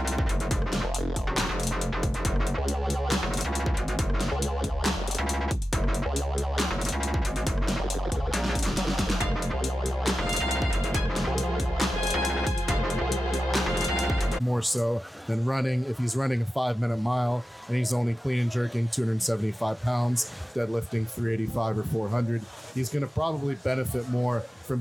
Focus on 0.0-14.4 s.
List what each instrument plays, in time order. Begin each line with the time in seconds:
Already playing: wobble bass C2
0.07 closed hi-hat
0.18 kick
0.29 wobble bass F#1, closed hi-hat
0.40 closed hi-hat
0.51 wobble bass F1, kick, closed hi-hat
0.62 cross-stick
0.73 snare, closed hi-hat
0.84 wobble bass F1
0.94 closed hi-hat
1.16 kick, closed hi-hat
1.27 wobble bass D#1
1.38 snare, clap, closed hi-hat
1.49 wobble bass F1
1.60 closed hi-hat
1.63 closed hi-hat
1.67 closed hi-hat
1.81 closed hi-hat
1.92 wobble bass F1
2.03 kick, closed hi-hat
2.14 closed hi-hat
2.25 wobble bass F#1, kick, closed hi-hat
2.36 cross-stick
2.47 closed hi-hat
2.58 wobble bass C#2
2.68 closed hi-hat
2.90 closed hi-hat
3.12 snare, clap, closed hi-hat
3.23 wobble bass F#1
3.34 closed hi-hat
3.37 closed hi-hat
3.41 wobble bass C#2, closed hi-hat
3.55 closed hi-hat
3.66 kick
3.77 wobble bass G#1, closed hi-hat
3.88 closed hi-hat
3.99 wobble bass F#1, kick, closed hi-hat
4.10 cross-stick
4.21 snare, closed hi-hat
4.32 wobble bass C#2
4.42 closed hi-hat
4.64 kick, closed hi-hat
4.86 snare, clap, closed hi-hat
4.97 wobble bass F#1
5.08 closed hi-hat
5.11 closed hi-hat
5.15 wobble bass C#2, closed hi-hat
5.29 closed hi-hat
5.51 kick, closed hi-hat
5.62 closed hi-hat
5.73 wobble bass F#1, kick, closed hi-hat
5.84 cross-stick
5.94 closed hi-hat
6.05 wobble bass C#2
6.16 closed hi-hat
6.38 closed hi-hat
6.60 snare, clap, closed hi-hat
6.71 wobble bass F#1
6.81 closed hi-hat
6.85 closed hi-hat
6.89 wobble bass C#2, closed hi-hat
7.03 closed hi-hat
7.14 kick
7.25 wobble bass G#1, closed hi-hat
7.36 closed hi-hat
7.47 wobble bass F#1, kick, closed hi-hat
7.58 cross-stick
7.68 snare, closed hi-hat
7.79 wobble bass F#1
7.90 closed hi-hat
8.12 wobble bass C#2, kick, closed hi-hat
8.34 wobble bass A#1, snare, closed hi-hat
8.45 snare
8.55 kick, closed hi-hat
8.59 closed hi-hat
8.63 snare, closed hi-hat
8.77 wobble bass F#1, snare, closed hi-hat
8.88 snare
8.99 kick, snare, closed hi-hat
9.10 snare, closed hi-hat
9.21 wobble bass F1, string section F3 F4 G#4 C5, violin section F5, kick, closed hi-hat
9.32 cross-stick
9.42 closed hi-hat
9.53 wobble bass C2
9.64 closed hi-hat
9.86 closed hi-hat
10.07 snare, clap, closed hi-hat
10.18 wobble bass F1, violin section F5
10.29 closed hi-hat
10.33 closed hi-hat
10.36 wobble bass C2, closed hi-hat
10.51 closed hi-hat
10.62 kick
10.73 wobble bass F#1, closed hi-hat
10.84 closed hi-hat
10.94 wobble bass F1, violin section G#5, kick, closed hi-hat
11.05 cross-stick
11.16 snare, closed hi-hat
11.27 wobble bass C2
11.38 closed hi-hat
11.60 kick, closed hi-hat
11.81 snare, clap, closed hi-hat
11.92 wobble bass F1, violin section G#5
12.03 closed hi-hat
12.07 closed hi-hat
12.10 wobble bass C2, closed hi-hat
12.25 closed hi-hat
12.47 kick, closed hi-hat
12.58 closed hi-hat
12.68 wobble bass F1, violin section F5, kick, closed hi-hat
12.79 cross-stick
12.90 closed hi-hat
13.01 wobble bass C2
13.12 closed hi-hat
13.34 closed hi-hat
13.55 snare, clap, closed hi-hat
13.66 wobble bass F1, violin section F5
13.77 closed hi-hat
13.81 closed hi-hat
13.84 wobble bass C2, closed hi-hat
13.99 closed hi-hat
14.10 kick
14.21 wobble bass F#1, closed hi-hat
14.32 closed hi-hat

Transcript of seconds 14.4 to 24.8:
more so than running. If he's running a five minute mile and he's only clean and jerking 275 pounds, deadlifting 385 or 400, he's going to probably benefit more from